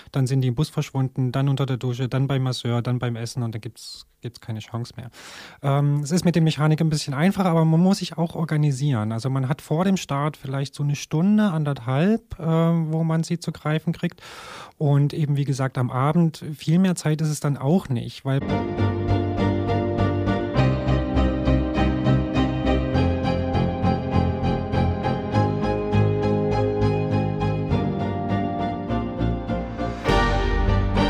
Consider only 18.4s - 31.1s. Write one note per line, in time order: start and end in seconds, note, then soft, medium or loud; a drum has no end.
18.40 19.05 G2 medium
18.40 20.57 D3 medium
18.40 19.39 G#3 medium
18.40 20.53 A#3 loud
18.40 20.54 F4 loud
18.48 18.56 G1 medium
18.48 18.61 G1 medium
18.48 18.57 G2 medium
18.48 18.57 D4 medium
18.48 18.58 A#4 medium
18.48 18.57 F5 medium
18.78 18.86 G1 medium
18.78 18.91 G1 medium
18.78 18.88 G2 loud
18.78 18.87 D4 medium
18.78 18.87 A#4 medium
18.78 18.86 F5 medium
19.08 19.16 G1 medium
19.08 19.20 G1 medium
19.08 19.17 G2 medium
19.08 19.17 D4 medium
19.08 19.17 A#4 medium
19.08 19.16 F5 medium
19.38 19.46 G1 medium
19.38 19.50 G1 medium
19.38 19.47 G2 medium
19.38 22.78 G3 medium
19.38 19.46 D4 medium
19.38 19.48 A#4 medium
19.38 19.46 F5 medium
19.67 19.76 G1 medium
19.67 19.80 G1 medium
19.67 19.76 G2 medium
19.67 19.76 D4 medium
19.67 19.75 A#4 medium
19.67 19.77 F5 medium
19.97 20.10 G1 medium
19.97 20.06 G1 medium
19.97 20.06 G2 medium
19.97 20.05 D4 medium
19.97 20.06 A#4 medium
19.97 20.06 F5 medium
20.27 20.35 G1 medium
20.27 20.40 G1 medium
20.27 20.35 G2 medium
20.27 20.35 D4 medium
20.27 20.36 A#4 medium
20.27 20.36 F5 medium
20.56 20.64 C2 loud
20.56 20.69 C2 medium
20.56 20.65 C3 loud
20.56 25.33 C3 medium
20.56 20.65 C4 medium
20.56 25.16 C4 loud
20.56 22.96 D#4 loud
20.56 20.66 G4 medium
20.56 20.66 D#5 medium
20.87 20.95 C2 medium
20.87 20.99 C2 medium
20.87 20.96 C3 medium
20.87 20.95 C4 medium
20.87 20.95 G4 medium
20.87 20.95 D#5 medium
21.16 21.24 C2 loud
21.16 21.28 C2 medium
21.16 21.25 C3 medium
21.16 21.25 C4 medium
21.16 21.24 G4 medium
21.16 21.24 D#5 medium
21.45 21.53 C2 medium
21.45 21.57 C2 medium
21.45 21.54 C3 medium
21.45 21.54 C4 medium
21.45 21.54 G4 medium
21.45 21.54 D#5 medium
21.74 21.82 C2 medium
21.74 21.87 C2 loud
21.74 21.84 C3 loud
21.74 21.85 C4 medium
21.74 21.86 G4 medium
21.74 21.83 D#5 medium
22.05 22.13 C2 medium
22.05 22.17 C2 medium
22.05 22.14 C3 medium
22.05 22.15 C4 medium
22.05 22.15 G4 medium
22.05 22.13 D#5 medium
22.34 22.46 C2 medium
22.34 22.43 C2 medium
22.34 22.43 C3 medium
22.34 22.44 C4 medium
22.34 22.45 G4 medium
22.34 22.43 D#5 medium
22.65 22.73 C2 medium
22.65 22.77 C2 medium
22.65 22.73 C3 medium
22.65 22.74 C4 medium
22.65 22.75 G4 medium
22.65 22.74 D#5 medium
22.94 23.03 F1 loud
22.94 23.07 F1 medium
22.94 23.02 F2 medium
22.94 27.66 G#3 medium
22.94 23.03 C4 medium
22.94 25.16 G4 loud
22.94 23.04 G#4 medium
22.94 23.03 G5 medium
23.24 23.32 F1 medium
23.24 23.37 F1 medium
23.24 23.32 F2 medium
23.24 23.32 C4 medium
23.24 23.33 G#4 medium
23.24 23.32 G5 medium
23.54 23.66 F1 medium
23.54 23.62 F1 medium
23.54 23.62 F2 medium
23.54 23.62 C4 medium
23.54 23.62 G#4 medium
23.54 23.62 G5 medium
23.83 23.92 F1 medium
23.83 23.96 F1 medium
23.83 23.92 F2 medium
23.83 23.92 C4 medium
23.83 23.91 G#4 medium
23.83 23.93 G5 medium
24.13 24.25 F1 medium
24.13 24.22 F1 medium
24.13 24.22 F2 medium
24.13 24.21 C4 medium
24.13 24.21 G#4 medium
24.13 24.22 G5 medium
24.43 24.51 F1 medium
24.43 24.55 F1 medium
24.43 24.51 F2 medium
24.43 24.52 C4 medium
24.43 24.52 G#4 medium
24.43 24.52 G5 medium
24.73 24.85 F1 medium
24.73 24.81 F1 medium
24.73 24.81 F2 medium
24.73 24.82 C4 medium
24.73 24.82 G#4 medium
24.73 24.81 G5 medium
25.02 25.14 F1 medium
25.02 25.12 F1 medium
25.02 25.11 F2 medium
25.02 25.12 C4 medium
25.02 25.12 G#4 medium
25.02 25.11 G5 medium
25.32 25.44 G#1 medium
25.32 25.42 G#1 medium
25.32 25.41 G#2 medium
25.32 27.66 D#3 medium
25.32 27.67 C4 loud
25.32 25.42 C4 medium
25.32 25.40 G#4 medium
25.32 27.66 G#4 loud
25.32 25.41 G#5 medium
25.61 25.74 G#1 medium
25.61 25.72 G#1 medium
25.61 25.70 G#2 medium
25.61 25.71 C4 medium
25.61 25.70 G#4 medium
25.61 25.71 G#5 medium
25.92 26.04 G#1 medium
25.92 26.01 G#1 medium
25.92 26.00 G#2 medium
25.92 26.01 C4 medium
25.92 26.01 G#4 medium
25.92 26.00 G#5 medium
26.22 26.34 G#1 medium
26.22 26.31 G#1 medium
26.22 26.30 G#2 medium
26.22 26.30 C4 medium
26.22 26.30 G#4 medium
26.22 26.31 G#5 medium
26.51 26.59 G#1 medium
26.51 26.64 G#1 medium
26.51 26.59 G#2 medium
26.51 26.60 C4 medium
26.51 26.59 G#4 medium
26.51 26.61 G#5 medium
26.81 26.89 G#1 medium
26.81 26.94 G#1 medium
26.81 26.89 G#2 medium
26.81 26.89 C4 medium
26.81 26.90 G#4 medium
26.81 26.91 G#5 medium
27.10 27.18 G#1 medium
27.10 27.23 G#1 medium
27.10 27.19 G#2 medium
27.10 27.19 C4 medium
27.10 27.20 G#4 medium
27.10 27.19 G#5 medium
27.40 27.48 G#1 medium
27.40 27.53 G#1 medium
27.40 27.49 G#2 medium
27.40 27.49 C4 medium
27.40 27.49 G#4 medium
27.40 27.48 G#5 medium
27.70 27.78 G1 medium
27.70 27.82 G1 medium
27.70 28.56 G2 loud
27.70 27.79 G2 medium
27.70 29.74 F3 medium
27.70 28.87 A#3 medium
27.70 29.78 D4 medium
27.70 27.79 D4 medium
27.70 28.87 G4 medium
27.70 27.79 A#4 medium
27.70 27.78 F5 medium
27.70 reverse cymbal medium
27.99 28.07 G1 medium
27.99 28.12 G1 medium
27.99 28.08 G2 medium
27.99 28.08 D4 medium
27.99 28.08 A#4 medium
27.99 28.07 F5 medium
28.29 28.37 G1 medium
28.29 28.42 G1 medium
28.29 28.38 G2 medium
28.29 28.38 D4 medium
28.29 28.37 A#4 medium
28.29 28.38 F5 medium
28.58 28.71 G1 medium
28.58 28.68 G1 medium
28.58 28.68 G2 medium
28.58 28.67 D4 medium
28.58 28.66 A#4 medium
28.58 28.69 F5 medium
28.88 28.97 A#1 medium
28.88 29.01 A#1 medium
28.88 28.97 A#2 medium
28.88 29.78 C4 medium
28.88 28.97 D4 medium
28.88 29.79 F4 medium
28.88 28.96 C5 medium
28.88 28.98 F5 medium
29.18 29.26 A#1 medium
29.18 29.30 A#1 medium
29.18 29.27 A#2 medium
29.18 29.26 D4 medium
29.18 29.26 C5 medium
29.18 29.28 F5 medium
29.48 29.60 A#1 medium
29.48 29.56 A#1 medium
29.48 29.57 A#2 medium
29.48 29.57 D4 medium
29.48 29.57 C5 medium
29.48 29.57 F5 medium
29.77 29.90 A#1 medium
29.77 29.86 A#1 medium
29.77 29.87 A#2 medium
29.77 29.86 D4 medium
29.77 29.86 C5 medium
29.77 29.87 F5 medium
30.06 30.35 G1 loud
30.06 30.36 G1 loud
30.06 30.93 G2 loud
30.06 30.36 G2 loud
30.06 31.09 D3 loud
30.06 31.09 G3 loud
30.06 31.09 A#3 loud
30.06 30.36 D4 loud
30.06 31.09 G4 loud
30.06 30.36 A#4 loud
30.06 30.36 G5 loud
30.06 concert bass drum medium
30.06 crash medium
30.06 sub drop medium
30.37 30.45 G1 medium
30.37 30.50 G1 medium
30.37 30.46 G2 medium
30.37 30.46 D4 medium
30.37 30.47 A#4 medium
30.37 30.47 G5 medium
30.66 30.74 G1 medium
30.66 30.79 G1 medium
30.66 30.76 G2 medium
30.66 30.76 D4 medium
30.66 30.75 G4 medium
30.66 30.76 D5 medium
30.96 31.04 G1 loud
30.96 31.09 G1 loud
30.96 31.05 G2 loud
30.96 31.09 D4 medium
30.96 31.09 A#4 medium
30.96 31.09 G5 medium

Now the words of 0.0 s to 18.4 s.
Dann sind die im Bus verschwunden, dann unter der Dusche, dann beim Masseur, dann beim Essen und dann gibt's gibt's keine Chance mehr. Ähm, es ist mit dem Mechanik ein bisschen einfacher, aber man muss sich auch organisieren. Also man hat vor dem Start vielleicht so eine Stunde, anderthalb, äh, wo man sie zu greifen kriegt. Und eben, wie gesagt, am Abend viel mehr Zeit ist es dann auch nicht, weil